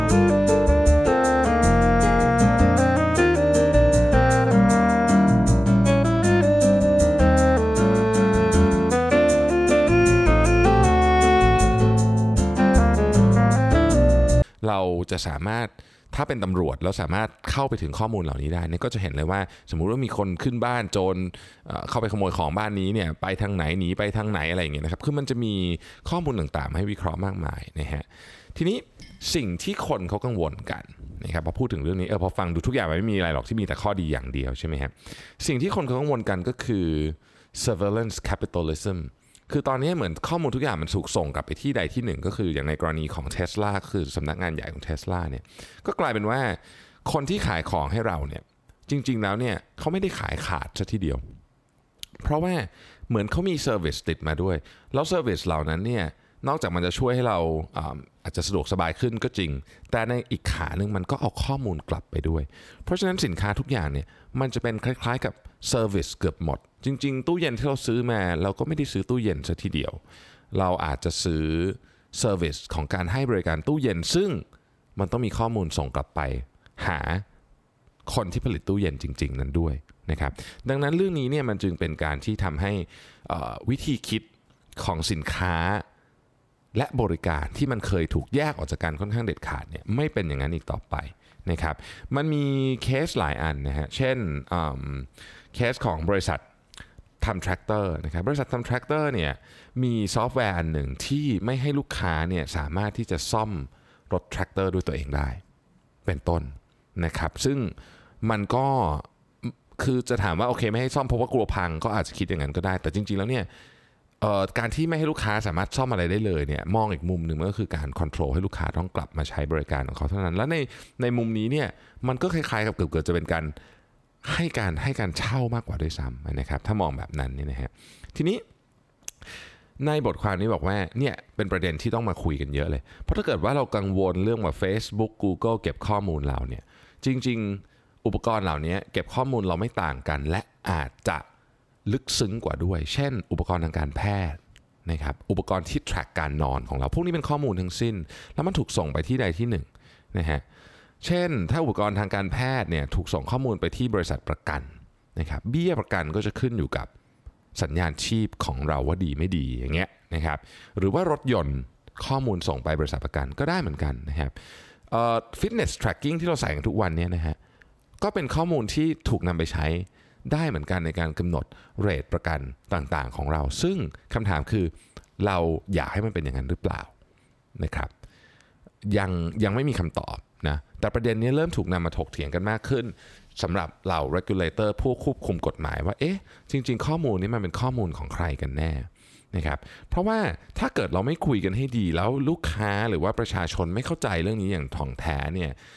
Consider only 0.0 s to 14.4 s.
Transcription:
Already playing: tenor saxophone D#4
0.09 upright bass G1, nylon-string guitar G3 A#3 F4 A4, tenor saxophone F4, shaker
0.28 tenor saxophone D4, shaker
0.47 nylon-string guitar A#3 F4 A4, shaker
0.67 upright bass D2, tenor saxophone D4, shaker
0.86 upright bass D2, nylon-string guitar D3, shaker
1.05 upright bass D2, nylon-string guitar A#3 F4 A4, tenor saxophone C4, shaker
1.24 shaker
1.43 nylon-string guitar A#3 D#4 G#4, tenor saxophone A#3, shaker
1.63 upright bass F1, nylon-string guitar F3, shaker
1.81 shaker
2.01 nylon-string guitar A#3 D#4 G#4, shaker
2.20 upright bass C2, shaker
2.39 upright bass A#1, nylon-string guitar A#2 G#3 C4 D4, shaker
2.58 upright bass F2, nylon-string guitar G#3 C4 D4, shaker
2.77 tenor saxophone C4, shaker
2.96 tenor saxophone D#4, shaker
3.15 upright bass D#2, nylon-string guitar D#3 A#3 C4 G4, tenor saxophone F4, shaker
3.35 tenor saxophone D4, shaker
3.54 nylon-string guitar A#3 C4 G4, shaker
3.73 upright bass A#1, tenor saxophone D4, shaker
3.93 upright bass A#1, nylon-string guitar A#2, shaker
4.12 upright bass A#1, nylon-string guitar A#3 C4 G4, tenor saxophone C4, shaker
4.31 shaker
4.46 tenor saxophone C4
4.51 nylon-string guitar G3 C#4, tenor saxophone A#3, shaker
4.69 upright bass D#2, nylon-string guitar D#3, shaker
4.89 shaker
5.08 nylon-string guitar G3 C#4 E4, shaker
5.28 upright bass A#1, shaker
5.47 upright bass A#1, nylon-string guitar A#2, shaker
5.66 upright bass A#1, nylon-string guitar G3 C#4 E4, shaker
5.84 tenor saxophone C#4, shaker
6.04 tenor saxophone E4, shaker
6.23 upright bass G#1, nylon-string guitar G#2 G3 C4 D#4, tenor saxophone F4, shaker
6.42 tenor saxophone D4, shaker
6.61 nylon-string guitar G3 C4, shaker
6.80 upright bass D#2, tenor saxophone D4, shaker
6.99 upright bass D#2, nylon-string guitar D#3, shaker
7.19 upright bass D#2, nylon-string guitar G3 C4 D#4, tenor saxophone C4, shaker
7.37 shaker
7.57 tenor saxophone A3, shaker
7.76 upright bass A1, nylon-string guitar A2 G3 C#4 F4, shaker
7.95 shaker
8.14 nylon-string guitar G3 C#4 F4, shaker
8.33 upright bass E2, shaker
8.52 upright bass E2, nylon-string guitar G3 C#4 F4, shaker
8.71 upright bass E2, shaker
8.91 tenor saxophone B3, shaker
9.10 nylon-string guitar A3 C4 F4, tenor saxophone D4, shaker
9.29 upright bass D2, nylon-string guitar D3, shaker
9.48 tenor saxophone F4, shaker
9.68 nylon-string guitar A3 C4 F4, tenor saxophone D4, shaker
9.87 upright bass A1, tenor saxophone F4, shaker
10.06 upright bass A1, nylon-string guitar A2, shaker
10.26 upright bass A1, nylon-string guitar A3 C4 F4, tenor saxophone D#4, shaker
10.45 tenor saxophone F4, shaker
10.64 nylon-string guitar A3 C4 F#4, tenor saxophone G4, shaker
10.83 upright bass D2, nylon-string guitar D3, tenor saxophone F#4, shaker
11.02 shaker
11.21 nylon-string guitar A3 C4 F#4, shaker
11.40 upright bass A1, shaker
11.59 upright bass A1, nylon-string guitar A2, shaker
11.78 upright bass A1, nylon-string guitar A3 C4 F#4, shaker
11.98 shaker
12.17 shaker
12.36 upright bass D2, nylon-string guitar D3 G3 C4 F4, shaker
12.55 nylon-string guitar G3 C4 F4, tenor saxophone C4, shaker
12.74 upright bass D2, shaker
12.79 tenor saxophone A#3
12.94 tenor saxophone G#3, shaker
13.13 upright bass A1, nylon-string guitar A2 G3 C4 F4, shaker
13.18 tenor saxophone A3
13.32 tenor saxophone A#3, shaker
13.51 shaker
13.56 tenor saxophone C4
13.71 upright bass D2, nylon-string guitar F3 A3 D4, tenor saxophone E4, shaker
13.89 upright bass B1, nylon-string guitar B2, shaker
13.94 tenor saxophone D4
14.09 shaker
14.29 upright bass B1, shaker

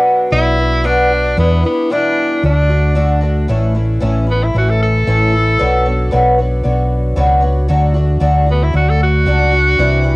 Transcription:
Already playing: twelve-string acoustic guitar B2 F#3 B3 D4 F#4
0.31 fingered electric bass B1, twelve-string acoustic guitar F#3 B3 D4 F#4, tenor saxophone E4
0.58 twelve-string acoustic guitar B3 D4 F#4
0.84 twelve-string acoustic guitar B2 F#3 B3 D4 F#4, tenor saxophone D4
1.10 twelve-string acoustic guitar B3 D4 F#4
1.37 twelve-string acoustic guitar E2 B2 E3 G3 D4 E4, fingered electric bass E2, tenor saxophone B3
1.64 twelve-string acoustic guitar E3 G3 D4 E4, tenor saxophone B3
1.90 twelve-string acoustic guitar E2 B2 E3 G3 D4 E4, tenor saxophone D4
2.43 fingered electric bass D2, twelve-string acoustic guitar D3 A3 D4 F#4, tenor saxophone D4
2.69 twelve-string acoustic guitar A3 D4 F#4
2.95 twelve-string acoustic guitar D3 A3 D4 F#4
3.21 twelve-string acoustic guitar A3 D4 F#4
3.48 fingered electric bass A1, twelve-string acoustic guitar A2 E3 A3 C#4 E4
3.75 twelve-string acoustic guitar A3 C#4 E4
4.00 fingered electric bass A1, twelve-string acoustic guitar A2 E3 A3 C#4 E4
4.27 twelve-string acoustic guitar A3 C#4 E4
4.31 tenor saxophone B3
4.44 tenor saxophone E4
4.54 fingered electric bass A1, twelve-string acoustic guitar E3 A3 C#4 E4, tenor saxophone F#4
4.70 tenor saxophone A4
4.83 tenor saxophone A4
5.07 fingered electric bass A1, twelve-string acoustic guitar A2 E3 A3 C#4 E4
5.33 twelve-string acoustic guitar A3 C#4 E4
5.59 fingered electric bass B1, twelve-string acoustic guitar B2 F#3 B3 D4 F#4 C#5
5.86 twelve-string acoustic guitar B3 D4 F#4 C#5
6.11 fingered electric bass B1, twelve-string acoustic guitar B2 F#3 B3 D4 F#4 C#5
6.38 twelve-string acoustic guitar B3 D4 F#4 C#5
6.63 fingered electric bass B1, twelve-string acoustic guitar B3 D4 F#4 C#5
7.16 fingered electric bass C#2, twelve-string acoustic guitar B2 F#3 B3 D4 F#4 C#5
7.41 twelve-string acoustic guitar B3 D4 F#4 C#5
7.68 fingered electric bass D2, twelve-string acoustic guitar D3 F#3 A3 D4 F#4
7.94 twelve-string acoustic guitar A3 D4 F#4
8.20 fingered electric bass D2, twelve-string acoustic guitar D3 F#3 A3 D4 F#4
8.46 twelve-string acoustic guitar A3 D4 F#4
8.51 tenor saxophone B3
8.63 tenor saxophone E4
8.73 fingered electric bass D2, twelve-string acoustic guitar F#3 A3 D4 F#4, tenor saxophone F#4
8.90 tenor saxophone A4
9.03 tenor saxophone F#4
9.26 fingered electric bass C#2, twelve-string acoustic guitar D3 F#3 A3 D4 F#4
9.53 twelve-string acoustic guitar A3 D4 F#4
9.78 fingered electric bass C2, twelve-string acoustic guitar C3 E3 G3 D4 E4
10.04 twelve-string acoustic guitar G3 D4 E4

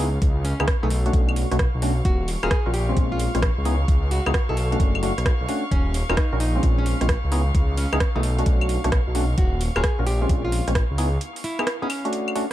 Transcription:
Already playing: detuned saw bass C#2, violin section F5 C#6
0.22 detuned saw bass C#2, kick, closed hi-hat
0.45 nylon-string guitar C#4, open hi-hat
0.60 detuned saw bass C#2, synth stab B3 D#4 E4 G#4, cross-stick, claves
0.68 kick, cross-stick, closed hi-hat
0.83 detuned saw bass B1, nylon-string guitar A3, synth stab B3 D#4 E4 G#4
0.90 open hi-hat
1.06 synth stab A3 C#4 D4 F#4, closed hi-hat
1.13 detuned saw bass B1, kick, closed hi-hat
1.29 claves
1.36 open hi-hat
1.51 detuned saw bass B1, synth stab A3 C#4 D4 F#4, cross-stick, closed hi-hat
1.59 kick, cross-stick, closed hi-hat
1.75 detuned saw bass B1
1.82 synth stab A3 C#4 D4 F#4, open hi-hat
2.05 detuned saw bass D#1, nylon-string guitar F#4, kick, closed hi-hat
2.28 open hi-hat
2.43 detuned saw bass D#1, synth stab C#4 F4 F#4 A#4, nylon-string guitar G#4, cross-stick, claves
2.51 kick, cross-stick, closed hi-hat
2.66 detuned saw bass A#1, synth stab C#4 F4 F#4 A#4
2.74 nylon-string guitar G4, open hi-hat
2.89 synth stab G#3 C4 C#4 F4
2.97 detuned saw bass A#1, kick, closed hi-hat
3.12 nylon-string guitar F4
3.19 open hi-hat
3.35 detuned saw bass A#1, synth stab G#3 C4 C#4 F4, cross-stick, closed hi-hat
3.42 kick, cross-stick, closed hi-hat
3.58 detuned saw bass C#2
3.65 synth stab B3 D#4 E4 G#4, open hi-hat
3.88 detuned saw bass C#2, kick, closed hi-hat
4.11 nylon-string guitar F#4, open hi-hat
4.26 detuned saw bass C#2, synth stab B3 D#4 E4 G#4, cross-stick, claves
4.34 kick, cross-stick, closed hi-hat
4.49 detuned saw bass B1, synth stab B3 D#4 E4 G#4, nylon-string guitar A4
4.57 open hi-hat
4.72 synth stab A3 C#4 D4 F#4, closed hi-hat
4.80 detuned saw bass F#1, kick, closed hi-hat
4.95 claves
5.03 synth stab A3 C#4 D4 F#4, open hi-hat
5.18 detuned saw bass B1, cross-stick, closed hi-hat
5.26 kick, cross-stick, closed hi-hat
5.41 detuned saw bass B1
5.49 synth stab A3 C#4 D4 F#4, open hi-hat
5.71 detuned saw bass D#1, nylon-string guitar C#4, kick, closed hi-hat
5.94 open hi-hat
6.09 detuned saw bass D#1, synth stab C#4 F4 F#4 A#4, nylon-string guitar D#4, cross-stick, claves
6.17 kick, cross-stick, closed hi-hat
6.32 detuned saw bass A#1, synth stab C#4 F4 F#4 A#4
6.40 nylon-string guitar D#4, open hi-hat
6.55 synth stab G#3 C4 C#4 F4
6.63 detuned saw bass A#1, kick, closed hi-hat
6.78 nylon-string guitar C#4
6.86 open hi-hat
7.01 detuned saw bass A#1, synth stab G#3 C4 C#4 F4, cross-stick, closed hi-hat
7.09 kick, cross-stick, closed hi-hat
7.24 detuned saw bass C#2
7.32 synth stab B3 D#4 E4 G#4, open hi-hat
7.55 detuned saw bass C#2, kick, closed hi-hat
7.77 nylon-string guitar C#4, open hi-hat
7.93 detuned saw bass C#2, synth stab B3 D#4 E4 G#4, cross-stick, claves
8.00 kick, cross-stick, closed hi-hat
8.15 detuned saw bass B1, nylon-string guitar A3, synth stab B3 D#4 E4 G#4
8.23 open hi-hat
8.38 synth stab A3 C#4 D4 F#4, closed hi-hat
8.46 detuned saw bass B1, kick, closed hi-hat
8.61 claves
8.69 open hi-hat
8.84 detuned saw bass B1, synth stab A3 C#4 D4 F#4, cross-stick, closed hi-hat
8.92 kick, cross-stick, closed hi-hat
9.07 detuned saw bass B1
9.15 synth stab A3 C#4 D4 F#4, open hi-hat
9.38 detuned saw bass D#1, nylon-string guitar F#4, kick, closed hi-hat
9.61 open hi-hat
9.76 detuned saw bass D#1, synth stab C#4 F4 F#4 A#4, nylon-string guitar G#4, cross-stick, claves
9.84 kick, cross-stick, closed hi-hat
9.99 detuned saw bass A#1, synth stab C#4 F4 F#4 A#4
10.07 nylon-string guitar G4, open hi-hat
10.22 synth stab G#3 C4 C#4 F4
10.29 detuned saw bass A#1, kick, closed hi-hat
10.45 nylon-string guitar F4
10.52 open hi-hat
10.68 detuned saw bass A#1, synth stab G#3 C4 C#4 F4, cross-stick, closed hi-hat
10.75 kick, cross-stick, closed hi-hat
10.91 detuned saw bass C#2
10.98 synth stab B3 D#4 E4 G#4, open hi-hat
11.21 closed hi-hat
11.36 open hi-hat
11.44 nylon-string guitar E4, open hi-hat
11.59 synth stab B3 D#4 E4 G#4, cross-stick, claves
11.67 cross-stick, closed hi-hat
11.82 synth stab B3 D#4 E4 G#4, nylon-string guitar C#4
11.90 open hi-hat, claves
12.05 synth stab A3 C#4 D4 F#4, closed hi-hat
12.13 closed hi-hat
12.28 claves
12.35 synth stab A3 C#4 D4 F#4, open hi-hat

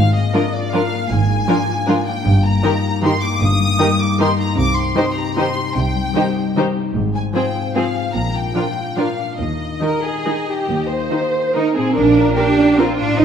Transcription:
Already playing: double bass section G#1, cello section G#2, harp G#2 F4, violin section F5
0.14 harp A#3, violin section D#5
0.34 viola section F3 D4, harp D4, violin section F4 A#4
0.53 harp F4, violin section D5
0.73 viola section F3 D4, harp D4, violin section F4 A#4 F5
0.93 harp A#3
1.10 double bass section G#1, harp G#2, cello section G#2, violin section G#5
1.29 harp G#3
1.48 viola section F3 D4, harp D4, violin section F4 A#4
1.68 harp F4
1.88 viola section F3 D4, harp D4, violin section F4 A#4
2.07 harp A#3, violin section G5
2.25 double bass section G1, harp G2, cello section G2
2.44 harp A#3, violin section A#5
2.64 viola section D#3 D#4, harp D#4, violin section G4 A#4
2.83 harp G4
3.03 viola section D#3 D#4, harp D#4, violin section G4 A#4 C6
3.22 harp A#3, violin section D6
3.41 double bass section G1, cello section G2, harp G2, violin section D#6
3.59 harp G3
3.79 viola section D#3 D#4, harp D#4, violin section G4 A#4
3.98 harp G4, violin section D6
4.19 viola section D#3 D#4, harp D#4, violin section G4 A#4 C6
4.39 harp A#3, violin section A#5
4.58 double bass section C2, harp C3, cello section C3, violin section D6
4.76 harp C4, violin section C6
4.96 viola section D#3 D#4, violin section G4 C5
5.17 harp G4, violin section A#5
5.37 viola section D#3 D#4, harp D#4, violin section G4 C5 C6
5.57 harp C4
5.76 double bass section C2, cello section C3, harp C3, violin section G5
5.95 harp G3
6.16 viola section D#3 D#4, harp D#4, violin section G4 C5
6.37 harp G4
6.57 viola section D#3 D#4, harp D#4, violin section G4 C5
6.77 harp C4
6.95 double bass section G#1, cello section G#2, harp G#2
7.14 harp C4, violin section G#5
7.34 viola section F3 C4, harp F4, violin section G#4 C5 G5
7.55 harp C5
7.75 viola section F3 C4, harp F4, violin section G#4 C5 F5
7.96 harp C4
8.14 double bass section A#1, harp A#2, cello section A#2, violin section A#5
8.34 harp D4, violin section G5
8.55 viola section F3 D4, harp F4, violin section F4 A#4
8.76 harp A#4
8.97 viola section F3 D4, harp F4, violin section F4 A#4 F5
9.19 harp D4
9.38 double bass section D#2, cello section D#2, harp D#3, violin section D#5
9.60 harp D#4
9.81 viola section D#3 D#4, harp G4, violin section A#4
10.04 violin section G#4, harp A#4
10.26 viola section D#3 D#4, harp G4
10.48 harp D#4, violin section G4
10.68 double bass section D#2, cello section D#2, harp D#3
10.89 harp A#3, violin section C5
11.11 viola section D#3 D#4, harp G4
11.33 harp A#4
11.55 viola section D#3 D#4, cello section D#4, harp G4, violin section A#4
11.76 harp A#2 D#4, cello section C4, violin section G#4
11.82 harp D4
11.87 harp F4
11.91 harp A#4
11.95 double bass section A#1, cello section D4, violin section A#4
12.36 cello section D4, viola section F4 A#4, violin section G4 F5
12.78 cello section C4, violin section F4 F5, viola section F4 A#4
12.99 harp A2, cello section D4
13.06 harp C4
13.10 harp F4
13.15 harp C5
13.19 double bass section A1, cello section D#4, violin section C5

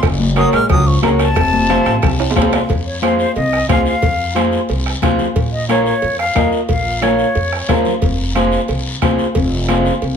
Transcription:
0.03 upright bass F#1, bombo low, bombo rim, cowbell, long guiro
0.20 high conga
0.36 trombone F#3, clean electric guitar F#4 A#4 C#5, flute D#6, bombo rim, high conga, short guiro
0.53 upright bass A#1, trombone G#3, flute F6, bombo rim, short guiro
0.69 upright bass C#2, trombone F#3, flute D#6, bombo low, bombo rim, cowbell, low conga, long guiro
0.87 trombone F3, flute C#6
1.02 upright bass C#2, trombone C#3, clean electric guitar F#4 A#4 C#5, flute A#5, bombo rim, high conga, low timbale, short guiro
1.19 trombone C3, flute A5, bombo rim, short guiro
1.36 upright bass F1, bombo low, bombo rim, cowbell, long guiro
1.53 high conga
1.69 clean electric guitar F4 A4 C5, bombo rim, high conga, short guiro
1.86 upright bass A1, bombo rim, short guiro
2.02 upright bass C2, bombo low, bombo rim, cowbell, low conga, long guiro
2.20 high timbale
2.31 low timbale
2.35 upright bass C2, clean electric guitar F4 A4 C5, bombo low, bombo rim, high conga, short guiro
2.42 low timbale
2.52 bombo rim, low timbale, short guiro
2.69 upright bass F2, bombo low, cowbell, high conga, long guiro
2.86 flute C#5
3.02 clean electric guitar F4 G#4 C5, flute C5, bombo rim, cowbell, high conga, short guiro
3.19 flute C5, short guiro
3.36 upright bass C2, flute D#5, cowbell, high conga, long guiro
3.53 bombo rim
3.69 upright bass C2, clean electric guitar F4 G#4 C5, flute F5, bombo low, bombo rim, cowbell, high conga, low timbale, short guiro
3.86 flute F5, short guiro
4.02 upright bass F2, bombo low, cowbell, high conga, long guiro
4.35 clean electric guitar F4 G#4 C5, bombo rim, cowbell, high conga, short guiro
4.52 short guiro
4.69 upright bass C2, cowbell, high conga, long guiro
4.86 bombo rim
5.02 upright bass C2, clean electric guitar F4 G#4 C5, bombo low, bombo rim, cowbell, high conga, low conga, short guiro
5.19 low conga, short guiro
5.36 upright bass A#1, bombo low, cowbell, high conga, long guiro
5.52 flute D#5
5.69 clean electric guitar F4 A#4 C#5, flute C#5, bombo rim, cowbell, high conga, short guiro
5.86 flute C#5, short guiro
6.02 upright bass F2, cowbell, high conga, long guiro
6.19 flute F5, bombo rim
6.35 upright bass F2, clean electric guitar F4 A#4 D#5, bombo low, bombo rim, cowbell, high conga, short guiro
6.52 short guiro
6.69 upright bass A#1, flute F5, bombo low, cowbell, high conga, long guiro
7.01 clean electric guitar F4 A#4 C#5, flute C#5, bombo rim, cowbell, high conga, short guiro
7.19 short guiro
7.35 upright bass F2, cowbell, high conga, long guiro
7.53 bombo rim
7.68 upright bass F2, clean electric guitar F4 A#4 C5, bombo low, bombo rim, cowbell, high conga, low conga, low timbale, short guiro
7.85 low conga, short guiro
8.02 upright bass F1, bombo low, cowbell, high conga, long guiro
8.35 clean electric guitar F4 G#4 C5, bombo rim, cowbell, high conga, short guiro
8.52 short guiro
8.68 upright bass C2, cowbell, high conga, long guiro
9.02 upright bass C2, clean electric guitar F4 G#4 C5, bombo low, bombo rim, cowbell, high conga, short guiro
9.19 short guiro
9.35 upright bass F1, bombo low, cowbell, high conga, long guiro
9.68 clean electric guitar F4 G#4 C5, bombo rim, cowbell, high conga, short guiro
9.85 short guiro
10.02 upright bass C2, cowbell, high conga, long guiro

